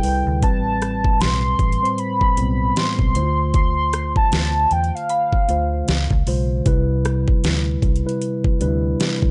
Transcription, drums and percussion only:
0.03 open hi-hat
0.42 kick, closed hi-hat
0.82 cross-stick, closed hi-hat
1.04 kick
1.21 snare, closed hi-hat
1.59 kick, closed hi-hat
1.72 closed hi-hat
1.85 closed hi-hat
1.98 closed hi-hat
2.21 kick
2.37 closed hi-hat
2.76 snare, closed hi-hat
2.99 kick
3.15 closed hi-hat
3.54 kick, closed hi-hat
3.93 cross-stick, closed hi-hat
4.16 kick
4.32 snare, closed hi-hat
4.71 closed hi-hat
4.84 closed hi-hat
4.97 closed hi-hat
5.09 closed hi-hat
5.33 kick
5.49 closed hi-hat
5.88 snare, closed hi-hat
6.11 kick
6.27 open hi-hat
6.66 kick, closed hi-hat
7.05 cross-stick, closed hi-hat
7.28 kick
7.44 snare, closed hi-hat
7.82 kick, closed hi-hat
7.96 closed hi-hat
8.09 closed hi-hat
8.22 closed hi-hat
8.44 kick
8.61 closed hi-hat
9.00 snare, closed hi-hat
9.22 kick

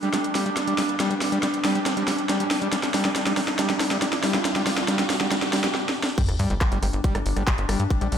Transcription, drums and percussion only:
0.03 closed hi-hat
0.14 snare, closed hi-hat
0.24 closed hi-hat
0.35 snare, open hi-hat
0.46 closed hi-hat
0.57 snare, closed hi-hat
0.67 closed hi-hat
0.78 snare, open hi-hat
0.89 closed hi-hat
1.00 snare, closed hi-hat
1.11 closed hi-hat
1.21 snare, open hi-hat
1.32 closed hi-hat
1.43 snare, closed hi-hat
1.54 closed hi-hat
1.65 snare, open hi-hat
1.75 closed hi-hat
1.86 snare, closed hi-hat
1.97 closed hi-hat
2.08 snare, open hi-hat
2.19 closed hi-hat
2.29 snare, closed hi-hat
2.40 closed hi-hat
2.51 snare, open hi-hat
2.62 closed hi-hat
2.73 snare, closed hi-hat
2.83 snare, closed hi-hat
2.94 snare, open hi-hat
3.05 snare, closed hi-hat
3.16 snare, closed hi-hat
3.26 snare, closed hi-hat
3.37 snare, open hi-hat
3.48 snare, closed hi-hat
3.59 snare, closed hi-hat
3.70 snare, closed hi-hat
3.80 snare, open hi-hat
3.91 snare, closed hi-hat
4.02 snare, closed hi-hat
4.13 snare, closed hi-hat
4.24 snare, open hi-hat
4.34 snare, closed hi-hat
4.45 snare, closed hi-hat
4.56 snare, closed hi-hat
4.67 snare, open hi-hat
4.78 snare, closed hi-hat
4.88 snare, closed hi-hat
4.99 snare, closed hi-hat
5.10 snare, open hi-hat
5.21 snare, closed hi-hat
5.32 snare, closed hi-hat
5.42 snare, closed hi-hat
5.53 snare, open hi-hat
5.64 snare, closed hi-hat
5.75 snare
5.89 snare
6.03 snare
6.18 kick, closed hi-hat, crash
6.29 cross-stick, closed hi-hat
6.39 open hi-hat
6.50 closed hi-hat
6.61 kick, cross-stick, clap, closed hi-hat
6.72 closed hi-hat
6.83 cross-stick, open hi-hat
6.93 closed hi-hat
7.04 kick, closed hi-hat
7.15 cross-stick, closed hi-hat
7.26 open hi-hat
7.37 cross-stick, closed hi-hat
7.47 kick, clap, closed hi-hat
7.58 closed hi-hat
7.69 cross-stick, open hi-hat
7.80 closed hi-hat
7.90 kick, cross-stick, closed hi-hat
8.01 closed hi-hat
8.12 open hi-hat

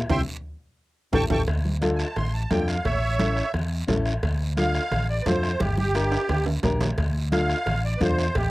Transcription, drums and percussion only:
0.10 bombo low, low conga, high timbale, long guiro
1.13 bombo low, low conga, high timbale, long guiro
1.30 bombo low, low conga, high timbale, long guiro
1.47 bombo low, bombo rim, cowbell, long guiro
1.65 high conga
1.82 bombo rim, cowbell, high conga, short guiro
1.99 bombo rim, short guiro
2.16 bombo rim, cowbell, low conga, long guiro
2.51 bombo low, bombo rim, cowbell, high conga, low timbale, short guiro
2.68 bombo rim, short guiro
2.85 bombo low, bombo rim, cowbell, low conga, long guiro
3.19 bombo rim, cowbell, high conga, short guiro
3.37 bombo rim, short guiro
3.54 bombo rim, cowbell, low conga, long guiro
3.88 bombo low, bombo rim, cowbell, high conga, low conga, low timbale, short guiro
4.06 bombo rim, short guiro
4.23 bombo low, bombo rim, cowbell, long guiro
4.57 bombo rim, cowbell, high conga, short guiro
4.75 bombo rim, short guiro
4.92 bombo rim, cowbell, low conga, long guiro
5.26 bombo low, bombo rim, cowbell, high conga, low timbale, short guiro
5.43 bombo rim, short guiro
5.60 bombo low, bombo rim, cowbell, high conga, long guiro
5.78 high conga
5.95 bombo rim, cowbell, short guiro
6.12 bombo rim, high timbale, short guiro
6.29 bombo rim, cowbell, low conga, high timbale, long guiro
6.46 low conga, high timbale
6.63 bombo low, bombo rim, cowbell, low conga, low timbale, short guiro
6.81 bombo rim, low conga, low timbale, short guiro
6.98 bombo low, bombo rim, cowbell, long guiro
7.32 bombo rim, cowbell, high conga, short guiro
7.50 bombo rim, short guiro
7.66 bombo rim, cowbell, low conga, long guiro
8.01 bombo low, bombo rim, cowbell, high conga, short guiro
8.18 bombo rim, short guiro
8.35 bombo low, bombo rim, cowbell, long guiro

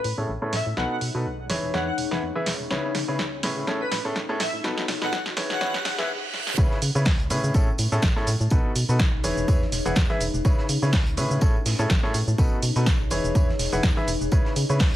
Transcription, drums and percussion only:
0.04 open hi-hat
0.53 snare, open hi-hat
0.77 snare
1.01 open hi-hat
1.50 snare, open hi-hat
1.74 snare
1.98 open hi-hat
2.11 snare
2.46 snare, open hi-hat
2.70 snare
2.95 snare, open hi-hat
3.19 snare
3.43 snare, open hi-hat
3.67 snare
3.92 snare, open hi-hat
4.16 snare
4.40 snare, open hi-hat
4.64 snare
4.78 snare
4.88 snare, open hi-hat
5.02 snare
5.13 snare
5.26 snare
5.37 snare, open hi-hat
5.50 snare
5.61 snare
5.74 snare
5.85 snare, open hi-hat
5.98 snare
6.34 snare
6.47 snare
6.58 kick, tambourine, shaker
6.71 snare
6.82 open hi-hat, tambourine, shaker
6.95 shaker
7.05 kick, snare, open hi-hat, shaker
7.20 closed hi-hat
7.30 open hi-hat, tambourine, shaker
7.44 shaker
7.54 kick, tambourine, shaker
7.78 open hi-hat, tambourine, shaker
7.92 shaker
8.02 kick, snare, tambourine, shaker
8.17 snare
8.27 open hi-hat, tambourine, shaker
8.41 shaker
8.50 kick, tambourine, shaker
8.76 open hi-hat, tambourine, shaker
8.89 shaker
8.99 kick, snare, tambourine, shaker
9.24 open hi-hat, tambourine, shaker
9.37 shaker
9.48 kick, tambourine, shaker
9.62 snare
9.72 snare, open hi-hat, tambourine, shaker
9.85 closed hi-hat, shaker
9.96 kick, snare, tambourine, shaker
10.09 snare
10.21 open hi-hat, tambourine, shaker
10.34 shaker
10.45 kick, tambourine, shaker
10.58 snare
10.69 open hi-hat, tambourine, shaker
10.83 shaker
10.93 kick, snare, open hi-hat, shaker
11.06 closed hi-hat
11.17 open hi-hat, tambourine, shaker
11.31 shaker
11.41 kick, tambourine, shaker
11.66 snare, open hi-hat, shaker
11.79 closed hi-hat, shaker
11.90 kick, snare, tambourine, shaker
12.04 snare
12.14 open hi-hat, tambourine, shaker
12.28 shaker
12.38 kick, tambourine, shaker
12.62 open hi-hat, tambourine, shaker
12.76 open hi-hat, shaker
12.86 kick, snare, tambourine, shaker
13.10 open hi-hat, tambourine, shaker
13.24 shaker
13.35 kick, tambourine, shaker
13.49 snare
13.59 snare, open hi-hat, tambourine, shaker
13.72 closed hi-hat, shaker
13.83 kick, snare, tambourine, shaker
13.97 snare
14.08 open hi-hat, tambourine, shaker
14.21 shaker
14.32 kick, tambourine, shaker
14.45 snare
14.56 open hi-hat, tambourine, shaker
14.70 shaker
14.79 kick, snare, open hi-hat, shaker

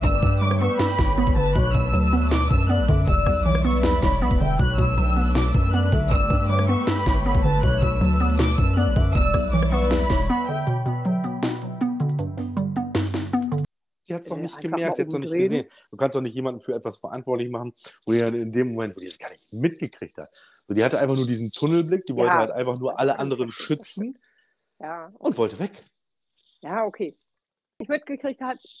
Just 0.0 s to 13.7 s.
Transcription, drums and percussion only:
0.04 kick, closed hi-hat
0.23 kick, open hi-hat
0.42 closed hi-hat
0.51 cross-stick
0.61 closed hi-hat
0.79 snare, closed hi-hat
0.99 kick, snare, closed hi-hat
1.18 closed hi-hat
1.27 kick
1.37 closed hi-hat
1.46 closed hi-hat
1.55 kick, closed hi-hat
1.74 kick, closed hi-hat
1.93 closed hi-hat
2.12 closed hi-hat
2.17 closed hi-hat
2.22 closed hi-hat
2.27 closed hi-hat
2.31 snare, closed hi-hat
2.50 kick, closed hi-hat
2.69 closed hi-hat
2.88 kick, closed hi-hat
3.07 kick, closed hi-hat
3.26 kick, cross-stick, closed hi-hat, open hi-hat
3.33 closed hi-hat
3.39 closed hi-hat
3.45 closed hi-hat
3.52 cross-stick, closed hi-hat
3.58 closed hi-hat
3.64 closed hi-hat
3.71 closed hi-hat
3.77 closed hi-hat
3.83 snare, closed hi-hat
4.03 kick, snare, closed hi-hat
4.21 closed hi-hat
4.31 kick
4.40 closed hi-hat
4.59 kick, closed hi-hat
4.78 kick, closed hi-hat
4.97 closed hi-hat
5.16 closed hi-hat
5.21 closed hi-hat
5.26 closed hi-hat
5.31 closed hi-hat
5.35 snare, closed hi-hat
5.54 kick, closed hi-hat
5.73 closed hi-hat
5.92 kick, closed hi-hat
6.11 kick, closed hi-hat
6.30 kick, open hi-hat
6.49 closed hi-hat
6.59 cross-stick
6.68 closed hi-hat
6.87 snare, closed hi-hat
7.06 kick, snare, closed hi-hat
7.25 closed hi-hat
7.35 kick
7.44 closed hi-hat
7.54 closed hi-hat
7.63 kick, closed hi-hat
7.82 kick, closed hi-hat
8.01 closed hi-hat
8.20 closed hi-hat
8.25 closed hi-hat
8.30 closed hi-hat
8.34 closed hi-hat
8.39 snare, closed hi-hat
8.58 kick, closed hi-hat
8.77 closed hi-hat
8.96 kick, closed hi-hat
9.15 kick, closed hi-hat
9.34 kick, cross-stick, closed hi-hat, open hi-hat
9.40 closed hi-hat
9.47 closed hi-hat
9.53 closed hi-hat
9.59 cross-stick, closed hi-hat
9.66 closed hi-hat
9.72 closed hi-hat
9.78 closed hi-hat
9.85 closed hi-hat
9.91 snare, closed hi-hat
10.10 kick, snare, closed hi-hat
10.67 closed hi-hat
10.86 closed hi-hat
11.05 closed hi-hat
11.24 closed hi-hat
11.43 snare, closed hi-hat
11.62 closed hi-hat
11.81 closed hi-hat
12.00 closed hi-hat
12.09 closed hi-hat
12.19 closed hi-hat
12.38 open hi-hat
12.57 closed hi-hat
12.76 closed hi-hat
12.95 snare, closed hi-hat
13.14 snare, closed hi-hat
13.33 closed hi-hat
13.42 closed hi-hat
13.52 closed hi-hat
13.58 closed hi-hat

